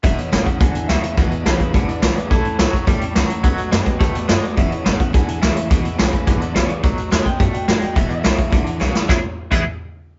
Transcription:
<<
  \new Staff \with { instrumentName = "Clean electric guitar" } { \time 4/4 \key e \major \tempo 4 = 212 e''8 cis''4 fis''8 gis''8 gis''8 e''4 | r4 <gis' b'>8 <gis' b'>8 <gis' b'>8 <b' d''>8 <b' d''>8 <b' d''>8 | a'4 r2. | r4 <g' b'>8 <g' b'>8 <g' b'>8 <b' d''>8 <b' d''>8 <b' d''>8 |
e''8 cis''4 fis''8 gis''8 gis''8 e''4 | r4 <gis' b'>8 <gis' b'>8 <gis' b'>8 <b' d''>8 <b' d''>8 <b' d''>8 | r4. g''8 d''8 g''8 d''8 g''8 | e''8 e''2 r4. |
e''8 r4 e''8 r2 | }
  \new Staff \with { instrumentName = "Steel-string acoustic guitar" } { \time 4/4 \key e \major <e, b, e gis b e'>8 <e gis b e'>8 <e, b, e gis b e'>8 <e gis b e'>8 <e gis b e'>8 <e gis b e'>8 <e, b, e gis b e'>8 <e gis b e'>8 | <e, b, e gis b e'>8 <e gis b e'>8 <e, b, e gis b e'>8 <e gis b e'>8 <e gis b e'>8 <e gis b e'>8 <e, b, e gis b e'>8 <e gis b e'>8 | <a, e a cis' e'>8 <a cis' e'>8 <a, e a cis' e'>8 <a cis' e'>8 <e a cis' e'>8 <a cis' e'>8 <a, e a cis' e'>8 <a cis' e'>8 | <b, dis a b fis'>8 <a b fis'>8 <b, dis a b fis'>8 <a b fis'>8 <dis a b fis'>8 <a b fis'>8 <b, dis a b fis'>8 <a b fis'>8 |
<e, b, e gis b e'>8 <e gis b e'>8 <e, b, e gis b e'>8 <e gis b e'>8 <e gis b e'>8 <e gis b e'>8 <e, b, e gis b e'>8 <e gis b e'>8 | <e, b, e gis b e'>8 <e gis b e'>8 <e, b, e gis b e'>8 <e gis b e'>8 <e gis b e'>8 <e gis b e'>8 <e, b, e gis b e'>8 <e gis b e'>8 | <b, dis a b fis'>8 <a b fis'>8 <b, dis a b fis'>8 <a b fis'>8 <dis a b fis'>8 <a b fis'>8 <b, dis a b fis'>8 <a b fis'>8 | <e, b, e gis b e'>8 <e gis b e'>8 <e, b, e gis b e'>8 <e gis b e'>8 <e gis b e'>8 <e gis b e'>8 <e, b, e gis b e'>8 <e gis b e'>8 |
<e, b, e gis b e'>8 r4 <e, b, e gis b e'>8 r2 | }
  \new Staff \with { instrumentName = "Clean electric guitar" } { \clef bass \time 4/4 \key e \major <e, b,>4 <e, cis>4 <e, d>4 <e, cis>4 | <e, b,>4 <e, cis>4 <e, d>4 <e, cis>4 | <a, e>4 <a, fis>4 <a, g>4 <a, fis>4 | <b, fis>4 <b, gis>4 <b, a>4 <b, gis>4 |
<e, b,>4 <e, cis>4 <e, d>4 <e, cis>4 | <e, b,>4 <e, cis>4 <e, d>4 <e, cis>4 | <b, fis>4 <b, gis>4 <b, a>4 <b, gis>4 | <e, b,>4 <e, cis>4 <e, d>4 <e, cis>4 |
<e gis b e' gis'>8 r4 <e gis b e' gis'>8 r2 | }
  \new Staff \with { instrumentName = "Upright bass" } { \clef bass \time 4/4 \key e \major e,,8 r8 gis,,8 r8 b,,8 r8 cis,8 r8 | cis,8 r8 b,,8 r8 gis,,8 r8 b,,8 r8 | a,,8 r8 cis,8 r8 e,8 r8 cis,8 r8 | b,,8 r8 fis,8 r8 dis,8 r8 fis,8 r8 |
e,,8 r8 gis,,8 r8 b,,8 r8 cis,8 r8 | cis,8 r8 b,,8 r8 gis,,8 r8 ais,,8 r8 | b,,8 r8 dis,8 r8 fis,8 r8 a,8 r8 | e,,8 r8 b,,8 r8 gis,,8 r8 b,,8 r8 |
e,,8 r4 e,,8 r2 | }
  \new DrumStaff \with { instrumentName = "Drums" } \drummode { \time 4/4 <hh bd>8 hh8 <hh sn>8 <hh bd>8 <hh bd>8 hh8 <hh sn>8 hh8 | <hh bd>8 hh8 <hh sn>8 <hh bd>8 <hh bd>8 hh8 <hh sn>8 hh8 | <hh bd>8 hh8 <hh sn>8 <hh bd>8 <hh bd>8 hh8 <hh sn>8 hh8 | <hh bd>8 hh8 <hh sn>8 <hh bd>8 <hh bd>8 hh8 <hh sn>8 hh8 |
<hh bd>8 hh8 <hh sn>8 <hh bd>8 <hh bd>8 hh8 <hh sn>8 hh8 | <hh bd>8 hh8 <hh sn>8 <hh bd>8 <hh bd>8 hh8 <hh sn>8 hh8 | <hh bd>8 hh8 <hh sn>8 <hh bd>8 <hh bd>8 hh8 <hh sn>8 hh8 | <hh bd>8 hh8 <hh sn>8 <hh bd>8 <hh bd>8 hh8 sn8 sn8 |
<bd sn>4 r8 <cymc bd>8 r4 r4 | }
>>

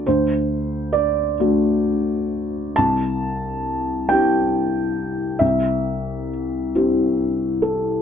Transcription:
\new Staff \with { instrumentName = "Felt piano" } { \time 6/8 \key c \lydian \tempo 4. = 45 << { c''4 d''2 | a''4. g''4. | e''4 r4. a'8 | } \\ { d,4. <a d' fis'>4. | c,4. <c' e' g'>4. | c,4. <c' e' g'>4. | } >> }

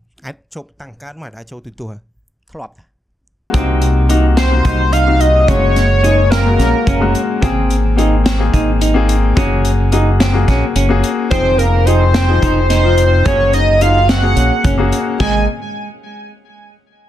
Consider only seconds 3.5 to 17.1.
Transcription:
<<
  \new Staff \with { instrumentName = "Analog synth lead" } { \time 7/8 \key aes \mixolydian \tempo 4 = 108 r4. c''4 f''8 ees''8 | des''4. bes'4. r8 | r2. r8 | r2. r8 |
c''8 bes'8 c''4. c''4 | des''8 ees''8 f''8 ges''4 r4 | aes''8 r2. | }
  \new Staff \with { instrumentName = "Grand piano" } { \time 7/8 \key aes \mixolydian <c bes ees' ges'>4 <c bes ees' ges'>8. <c bes ees' ges'>4 <c bes ees' ges'>8. | <aes bes ges'>4 <aes bes aes'>8. <aes bes ges'>4 <aes bes ges'>8. | <bes c' aes'>4 <bes c' aes'>8. <bes c' aes'>4 <bes c' aes'>8. | <bes ges' aes'>4 <bes ges' aes'>8. <bes ges' aes'>4 <bes ges' aes'>8. |
<f ees' aes'>4 <f ees' aes'>8. <f ees' aes'>4 <f ees' f'>8. | <bes ges' aes'>4 <bes ges' aes'>8. <bes ges' aes'>4 <bes ges' aes'>8. | <bes c' aes'>8 r2. | }
  \new Staff \with { instrumentName = "Clean electric guitar" } { \time 7/8 \key aes \mixolydian c'4 ees'8 c'8 ees'8 ees'4 | des'4 ees'8 c'8 des'8 des'4 | c'4 ees'8 c'8 ees'8 ees'4 | des'4 ees'8 c'8 des'8 des'4 |
c'4 ees'8 c'8 ees'8 ees'4 | des'4 ees'8 c'8 des'8 des'4 | aes8 r2. | }
  \new Staff \with { instrumentName = "Trombone" } { \time 7/8 \key aes \mixolydian r2. r8 | r4. bes4. r8 | r2. r8 | r2. r8 |
c'8 bes8 c'4. c'4 | des'8 ees'8 f'8 ges'4 r4 | aes8 r2. | }
  \new Staff \with { instrumentName = "Fingered electric bass" } { \clef bass \time 7/8 \key aes \mixolydian c,2 c,4. | ges,,2 bes,,16 r16 ges,,8 r8 | aes,,2 aes,,4. | ges,,2 bes,,16 r16 ges,,8 r8 |
f,,2 f,,4. | ges,,2 bes,,16 r16 ges,,8 r8 | aes,,8 r2. | }
  \new DrumStaff \with { instrumentName = "Drums" } \drummode { \time 7/8 <hh bd>8 hh8 hh8 <hh sn>8 <hh bd>8 hh8 hh8 | <hh bd>8 <hh sn>8 hh8 <hh sn>8 <hh sn>8 <hh bd>8 hh8 | <hh bd>8 hh8 hh8 <hh sn>8 <hh bd>8 hh8 hh8 | <hh bd>8 hh8 hh8 <hh sn>8 <hh bd sn>8 hh8 hh8 |
<hh bd>8 hh8 hh8 <hh sn>8 <hh bd>8 <hh sn>8 hh8 | <hh bd>8 hh8 hh8 <hh sn>8 hh8 <hh bd>8 hh8 | <cymc bd>4. r4 r4 | }
>>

